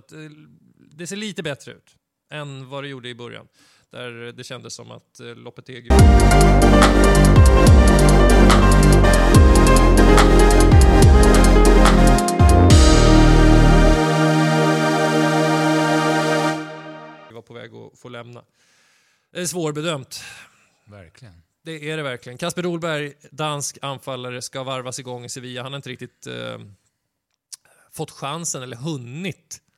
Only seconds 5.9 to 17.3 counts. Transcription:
Already playing: C2 G3 C4 D4 D#4 A#4
5.97 G1 G3 A#3 D4 F4 G4 A#4 D5 F5 A#5, kick, closed hi-hat, ride
6.01 A#4
6.20 closed hi-hat
6.31 G1 G3 G4 D5 F5 C6, closed hi-hat
6.41 closed hi-hat
6.61 G1 G3 A#3 D4 F4 G4 A#4 D5 F5 G5, closed hi-hat
6.72 G3 A#3 D4 F4 C5 D5
6.83 clap, closed hi-hat
6.94 G1 G3 G4 D5 F5 A#5
7.04 D5, closed hi-hat
7.15 G1 G3 G4 D5 F5 C6, closed hi-hat
7.25 closed hi-hat
7.36 G1 G3 G4 C5 D5 F5 A#5, kick
7.46 closed hi-hat
7.57 C5
7.65 G1 G3 A#3 D4 F4 G4 D5 F5 A#5, kick, closed hi-hat, ride
7.69 A#4
7.78 D5
7.88 closed hi-hat
7.99 G1 G3 G4 D5 F5 C6, closed hi-hat
8.09 closed hi-hat
8.20 D5
8.28 G1 G3 A#3 D4 F4 G4 A#4 D5 F5 G5, closed hi-hat
8.40 G3 A#3 D4 F4 C5
8.51 clap, closed hi-hat
8.62 G1 G3 G4 C5 D5 F5 A#5
8.72 closed hi-hat
8.83 G1 G3 G4 D5 F5 C6, closed hi-hat
8.93 closed hi-hat
9.04 F1 F4 C5 D5 D#5 G5 G#5 A#5
9.13 F3 G#3 D#4 G4, closed hi-hat
9.32 F1 G#3 C4 D#4 F4 G4 A#4 C5 D#5 G5 G#5 A#5, kick, closed hi-hat, ride
9.55 closed hi-hat
9.67 F1 F4 C5 D#5 G5 G#5 C6, closed hi-hat
9.76 closed hi-hat
9.96 F1 G#3 C4 D#4 F4 G4 A#4 C5 D#5 G5 G#5 A#5, closed hi-hat
10.08 G#3 C4 D#4 G4 G#4 C5
10.18 clap, closed hi-hat
10.30 F1 F4 C5 D#5 G5 G#5 A#5
10.39 G#4, closed hi-hat
10.50 F1 F4 C5 D#5 G5 G#5 C6, closed hi-hat
10.60 closed hi-hat
10.71 F1 F4 G4 C5 D#5 G5 G#5 A#5, kick
10.81 closed hi-hat
10.93 G4
11.00 F1 G#3 C4 D#4 F4 G4 C5 D#5 G5 G#5 A#5, kick, closed hi-hat, ride
11.04 A#4
11.14 G#4
11.23 closed hi-hat
11.34 F1 F4 C5 D#5 G5 G#5 C6, clap, closed hi-hat
11.44 closed hi-hat
11.55 G#4
11.64 F1 G#3 C4 D#4 F4 G4 A#4 C5 D#5 G5 G#5 A#5, closed hi-hat
11.75 G#3 C4 D#4 G4 C5
11.86 clap, closed hi-hat
11.97 F1 F4 C5 D#5 G5 G#5 A#5
12.07 closed hi-hat
12.18 closed hi-hat
12.28 closed hi-hat
12.39 F2 F4 C5 D#5 G5 G#5 C6, kick
12.48 G#3 C4 D#4 G4 A#4, closed hi-hat
12.67 D#1 D#3 G3 A#3 D#4 G4 A#4 D5 F5 G5, kick, crash
12.72 F4 A#4

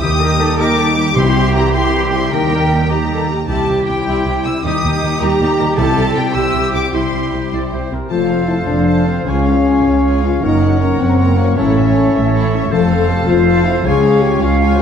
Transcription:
Already playing: G3 G4
0.00 D#2 D#3 A#3 D#4 G4 A#4 D#6
0.05 G3 D#4
0.21 G3 A#3 D#4 G4 A#4 D#5
0.39 A#3 D#4 G4 A4 A#4
0.58 G3 A#3 D#4 G4 A#4 D#5 D6
0.77 A#3 D#4 G4 A4 A#4
0.96 G3 A#3 D#4 G4 D#5
1.16 C2 C3 E3 G3 E4 G4 C5 C6
1.35 G3 C4 G4 E5
1.54 E3 E4 C5 A#5
1.58 E4
1.73 G3 C4 E4 G4 C5 E5 C6
1.93 E3 E4 C5
2.11 G3 C4 G4 E5 C6
2.31 D#2 D#3 G3 A#3 D#4 G4 A#4 G5
2.35 G4
2.51 G3 A#3 G4 D#5
2.71 A#3 D#4 G4 A#4
2.90 G3 A#3 D#4 G4 D#5 A#5
3.10 A#3 D#4 G4 A4 A#4
3.29 G3 A#3 D#4 G4 D#5
3.48 C2 C3 G3 E4 G4 C5 A5
3.68 C2 G3 E4
3.86 C2 G3 C4 E4 G5
4.06 C2 G3 E4 C5
4.26 C2 G3 E4
4.44 C2 G3 C4 E6
4.64 D#2 D#3 G3 D#4 G4 A#4 D#6
4.83 D#2 G3 A#3 D#4
5.02 D#2 G3 A#3 G4
5.20 D#2 G3 D#4 G4 D#5 A#5
5.38 D#2 D#4 G4
5.43 G3
5.59 D#2 G3 A#3 D#4
5.76 C2 C3 G3 E4 G4 A4 C5 A5
5.95 C2 G3 E4
6.15 C2 G3 C4 E4 G5
6.32 C2 G3 E4 G4 C5 E6
6.54 C2 G3 E4
6.73 C2 G3 C4 D6
6.92 C2 C3 G3 E4 G4 C6
7.12 C2 G3 E4
7.32 C2 G3 C4 E4
7.52 C2 G3 E4 C5 D5
7.71 C2 G3 E4 C5
7.91 C2 G3 C4 G4 A#4
8.09 F1 F2 F3 A3 F4 A4 C5 F5 A5
8.19 C4
8.28 C4 F4 C5 F5
8.39 A4
8.48 A3 E4 A4 C5 A5
8.58 F5
8.67 F1 F2 C4 D4 C5 F5 A5
8.77 C6
8.86 A3 A4 A5
8.97 F5
9.06 C4 C5 F5
9.16 F4
9.25 C#2 C#3 C#4 F4 G#4 F5 G#5
9.29 C#5
9.34 G#3
9.44 C#4 F4 F5
9.54 F4
9.63 F4 G#4 G#5
9.68 G#4
9.74 C#5
9.83 C#2 C#4 F4 F5
9.93 G#5
10.03 F4 G#4 F5 G#5
10.12 C#5
10.22 C#4 F4 G#4 F5
10.32 C#4
10.42 F#1 F#2 A#3 D#4 A#4 C#5 F#5 A#5
10.52 C#3
10.62 C#4 C#5 F#5
10.70 F#4
10.80 A#3 C#4 A#4 A#5
10.90 C#5
10.98 F#1 F#2 C4 C#4 C#5 F#5
11.09 A#5
11.18 A#3 A#4 F#5 A#5
11.28 C#5
11.35 A#3 A#4 F#5
11.40 C#4 C#5
11.47 C#4
11.55 A1 A2 C#4 E4 A4 C#5 E5
11.65 E3
11.74 C#4 C#5 E5
11.85 E4
11.94 E4 A4 C#5
12.06 C#5
12.14 A1 A2 C#4 C#5 E5
12.25 A5
12.34 E4 A4 C#5 E5
12.44 C#5
12.53 C#4 A4 C#5 E5
12.62 C#4
12.71 F1 F2 F3 A3 A4 C5 F5 A5
12.82 C4
12.89 C4 F4 C5 F5
13.00 A4
13.09 A3 G4 A4 C5 A5
13.18 F5
13.27 F1 F2 C4 F4 A4 C5 F5 A5
13.37 C6
13.46 A3 A4 A5
13.56 F5
13.64 C4 E4 C5 F5
13.69 C5
13.74 F4
13.83 C#2 C#3 F4 G#4 C#5 F5 G#5
13.94 G#3
14.03 C#4 G#4 F5
14.13 F4
14.20 F4 G4 C#5 G#5
14.26 C#5
14.32 F4
14.42 C#2 C#4 F4 G#4 C#5 F5
14.52 C#6
14.60 F4 C#5 F5 G#5
14.72 C5 C#5
14.79 G#4

